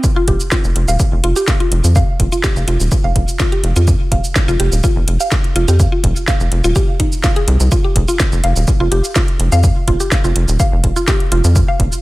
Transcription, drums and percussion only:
0.04 kick, shaker
0.28 kick, closed hi-hat
0.40 shaker
0.52 kick, snare, shaker
0.64 shaker
0.76 closed hi-hat
0.88 shaker
1.00 kick, shaker
1.24 closed hi-hat
1.36 shaker
1.48 kick, snare, shaker
1.60 closed hi-hat
1.72 closed hi-hat
1.84 closed hi-hat, shaker
1.96 kick, shaker
2.20 kick, closed hi-hat
2.32 shaker
2.44 kick, snare, shaker
2.56 shaker
2.68 closed hi-hat
2.80 shaker
2.92 kick, shaker
3.16 kick, closed hi-hat
3.28 shaker
3.40 kick, snare, shaker
3.52 closed hi-hat
3.64 closed hi-hat
3.76 closed hi-hat, shaker
3.88 kick, shaker
4.12 kick, closed hi-hat
4.24 shaker
4.36 kick, snare, shaker
4.48 shaker
4.60 closed hi-hat
4.72 shaker
4.84 kick, shaker
5.08 closed hi-hat
5.20 shaker
5.32 kick, snare, shaker
5.44 closed hi-hat
5.56 closed hi-hat
5.68 closed hi-hat, shaker
5.80 kick, shaker
6.04 kick, closed hi-hat
6.16 shaker
6.28 kick, snare, shaker
6.40 shaker
6.52 closed hi-hat
6.64 shaker
6.76 kick, shaker
7.00 kick, closed hi-hat
7.12 shaker
7.24 kick, snare, shaker
7.36 closed hi-hat
7.48 closed hi-hat
7.60 closed hi-hat, shaker
7.72 kick, shaker
7.96 kick, closed hi-hat
8.08 shaker
8.20 kick, snare, shaker
8.32 shaker
8.44 closed hi-hat
8.56 shaker
8.68 kick, shaker
8.92 closed hi-hat
9.04 shaker
9.16 kick, snare, shaker
9.28 closed hi-hat
9.40 closed hi-hat
9.52 closed hi-hat, shaker
9.64 kick, shaker
9.88 kick, closed hi-hat
10.00 shaker
10.12 kick, snare, shaker
10.24 shaker
10.36 closed hi-hat
10.48 shaker
10.60 kick, shaker
10.84 kick, closed hi-hat
10.96 shaker
11.08 kick, snare, shaker
11.20 closed hi-hat
11.32 closed hi-hat
11.44 closed hi-hat, shaker
11.56 kick, shaker
11.80 kick, closed hi-hat
11.92 shaker

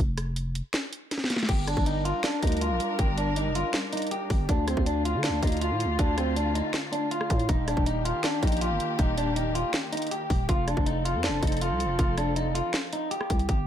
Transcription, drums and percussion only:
0.18 cross-stick, closed hi-hat
0.36 closed hi-hat
0.55 closed hi-hat
0.73 finger snap, snare, closed hi-hat
0.93 closed hi-hat
1.11 snare, closed hi-hat
1.18 snare
1.24 snare
1.30 snare, closed hi-hat
1.36 snare, closed hi-hat
1.43 snare
1.49 kick, closed hi-hat, crash
1.67 cross-stick, closed hi-hat
1.77 kick
1.86 closed hi-hat
2.05 closed hi-hat
2.23 finger snap, snare, closed hi-hat
2.43 kick, closed hi-hat
2.47 closed hi-hat
2.52 closed hi-hat
2.57 closed hi-hat
2.61 closed hi-hat
2.80 closed hi-hat
2.99 kick, closed hi-hat
3.18 closed hi-hat
3.36 closed hi-hat
3.55 closed hi-hat
3.73 finger snap, snare, closed hi-hat
3.93 closed hi-hat
3.97 closed hi-hat
4.02 closed hi-hat
4.07 closed hi-hat
4.11 closed hi-hat
4.30 kick, open hi-hat
4.49 kick, closed hi-hat
4.68 cross-stick, closed hi-hat
4.77 kick
4.86 closed hi-hat
5.05 closed hi-hat
5.23 finger snap, snare, closed hi-hat
5.43 kick, closed hi-hat
5.47 closed hi-hat
5.52 closed hi-hat
5.57 closed hi-hat
5.61 closed hi-hat
5.80 closed hi-hat
5.99 kick, closed hi-hat
6.18 cross-stick, closed hi-hat
6.36 closed hi-hat
6.55 closed hi-hat
6.73 finger snap, snare, closed hi-hat
6.93 closed hi-hat
7.11 closed hi-hat
7.21 cross-stick
7.30 kick, closed hi-hat
7.40 closed hi-hat
7.49 kick, closed hi-hat
7.68 cross-stick, closed hi-hat
7.77 kick
7.86 closed hi-hat
8.05 closed hi-hat
8.23 finger snap, snare, closed hi-hat
8.43 kick, closed hi-hat
8.47 closed hi-hat
8.52 closed hi-hat
8.57 closed hi-hat
8.61 closed hi-hat
8.80 closed hi-hat
8.99 kick, closed hi-hat
9.18 closed hi-hat
9.36 closed hi-hat
9.55 closed hi-hat
9.73 finger snap, snare, closed hi-hat
9.93 closed hi-hat
9.97 closed hi-hat
10.02 closed hi-hat
10.07 closed hi-hat
10.11 closed hi-hat
10.30 kick, open hi-hat
10.49 kick, closed hi-hat
10.68 cross-stick, closed hi-hat
10.77 kick
10.86 closed hi-hat
11.05 closed hi-hat
11.23 finger snap, snare, closed hi-hat
11.43 kick, closed hi-hat
11.47 closed hi-hat
11.52 closed hi-hat
11.57 closed hi-hat
11.61 closed hi-hat
11.80 closed hi-hat
11.99 kick, closed hi-hat
12.18 cross-stick, closed hi-hat
12.36 closed hi-hat
12.55 closed hi-hat
12.73 finger snap, snare, closed hi-hat
12.93 closed hi-hat
13.11 closed hi-hat
13.21 cross-stick
13.30 kick, closed hi-hat
13.39 closed hi-hat
13.49 kick, closed hi-hat

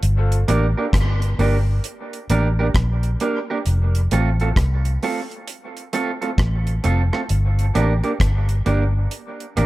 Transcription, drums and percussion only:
0.03 closed hi-hat
0.32 closed hi-hat
0.48 closed hi-hat
0.93 kick, cross-stick, closed hi-hat
1.22 closed hi-hat
1.39 open hi-hat
1.84 closed hi-hat
2.13 closed hi-hat
2.30 closed hi-hat
2.75 kick, cross-stick, closed hi-hat
3.03 closed hi-hat
3.20 closed hi-hat
3.66 closed hi-hat
3.95 closed hi-hat
4.11 closed hi-hat
4.40 closed hi-hat
4.56 kick, cross-stick, closed hi-hat
4.85 closed hi-hat
5.03 open hi-hat
5.31 closed hi-hat
5.48 closed hi-hat
5.77 closed hi-hat
5.93 closed hi-hat
6.22 closed hi-hat
6.38 kick, cross-stick, closed hi-hat
6.67 closed hi-hat
6.84 closed hi-hat
7.13 cross-stick
7.29 closed hi-hat
7.59 closed hi-hat
7.75 closed hi-hat
8.04 closed hi-hat
8.20 kick, cross-stick, closed hi-hat
8.49 closed hi-hat
8.66 closed hi-hat
9.11 closed hi-hat
9.40 closed hi-hat
9.57 closed hi-hat

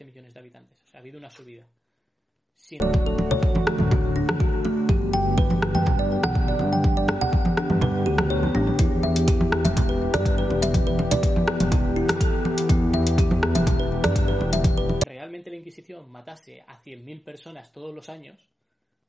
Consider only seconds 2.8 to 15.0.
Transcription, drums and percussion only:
2.82 mid tom
2.93 kick, high conga
3.18 muted conga
3.31 low conga
3.43 kick
3.55 muted conga, high conga
3.67 cross-stick
3.78 mid tom, high conga
3.91 kick, muted conga, low conga
4.29 cross-stick, mid tom, muted conga, high conga
4.40 kick
4.65 muted conga
4.89 kick, high conga
5.14 muted conga
5.38 kick, high conga
5.50 muted conga, high conga
5.62 cross-stick
5.75 mid tom, high conga
5.86 kick, muted conga, low conga
6.23 cross-stick, muted conga, high conga
6.35 kick
6.59 muted conga
6.72 mid tom
6.84 kick, high conga
7.08 cross-stick, muted conga
7.22 low conga
7.33 kick, high conga
7.45 muted conga, high conga
7.57 cross-stick
7.70 mid tom, high conga
7.81 muted conga, low conga
8.18 cross-stick, mid tom, muted conga, high conga
8.43 high tom, high conga
8.55 mid tom, muted conga
8.67 mid tom
8.79 kick, closed hi-hat, high conga
9.03 muted conga
9.16 closed hi-hat
9.27 kick, closed hi-hat, high conga
9.41 muted conga, high conga
9.52 cross-stick
9.65 closed hi-hat, mid tom, high conga
9.77 kick, closed hi-hat, muted conga, low conga
10.14 cross-stick, closed hi-hat, muted conga, high conga
10.25 kick, closed hi-hat
10.50 muted conga
10.63 closed hi-hat, mid tom
10.74 kick, closed hi-hat, high conga
10.99 muted conga
11.11 closed hi-hat, low conga
11.23 kick, closed hi-hat
11.36 muted conga, high conga
11.48 cross-stick
11.60 closed hi-hat, mid tom, high conga
11.71 kick, closed hi-hat, muted conga, low conga
12.09 cross-stick, closed hi-hat, mid tom, muted conga, high conga
12.21 kick, closed hi-hat
12.45 muted conga
12.58 closed hi-hat
12.69 kick, closed hi-hat, high conga
12.93 muted conga
13.07 closed hi-hat
13.18 kick, closed hi-hat, high conga
13.31 muted conga, high conga
13.43 cross-stick
13.55 closed hi-hat, mid tom, high conga
13.67 kick, closed hi-hat, muted conga, low conga
14.04 cross-stick, closed hi-hat, muted conga, high conga
14.16 kick, closed hi-hat
14.41 muted conga
14.53 closed hi-hat, mid tom
14.64 kick, closed hi-hat, high conga
14.89 muted conga

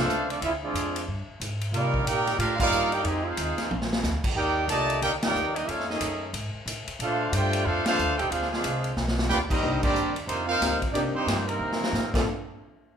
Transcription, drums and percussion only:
0.09 hi-hat pedal
0.30 ride
0.42 ride
0.75 hi-hat pedal, ride
0.96 ride
1.41 hi-hat pedal, ride
1.61 ride
1.74 ride
1.94 kick
2.07 hi-hat pedal, ride
2.27 snare, ride
2.40 ride
2.60 kick, crash
2.72 hi-hat pedal
2.92 ride
3.04 ride
3.37 hi-hat pedal, ride
3.58 snare, ride
3.71 high tom
3.82 snare
3.93 snare
4.04 snare, hi-hat pedal
4.24 kick, crash
4.69 hi-hat pedal, ride
4.90 ride
5.02 ride
5.22 snare, ride
5.35 hi-hat pedal
5.56 ride
5.69 ride
5.80 snare
5.90 snare
6.01 hi-hat pedal, ride
6.34 ride
6.67 hi-hat pedal, ride
6.87 ride
7.00 ride
7.33 hi-hat pedal, ride
7.53 ride
7.86 snare, ride
7.98 hi-hat pedal
8.19 ride
8.32 ride
8.42 snare
8.53 snare
8.64 hi-hat pedal, ride
8.84 ride
8.97 snare
9.08 snare
9.19 snare
9.30 snare, hi-hat pedal
9.50 kick, crash
9.83 kick, crash
9.95 hi-hat pedal
10.16 ride
10.29 ride
10.62 snare, hi-hat pedal, ride
10.82 kick, ride
10.95 ride
11.28 snare, hi-hat pedal, ride
11.49 ride
11.72 snare
11.84 snare
11.94 snare, hi-hat pedal
12.14 kick, snare, crash

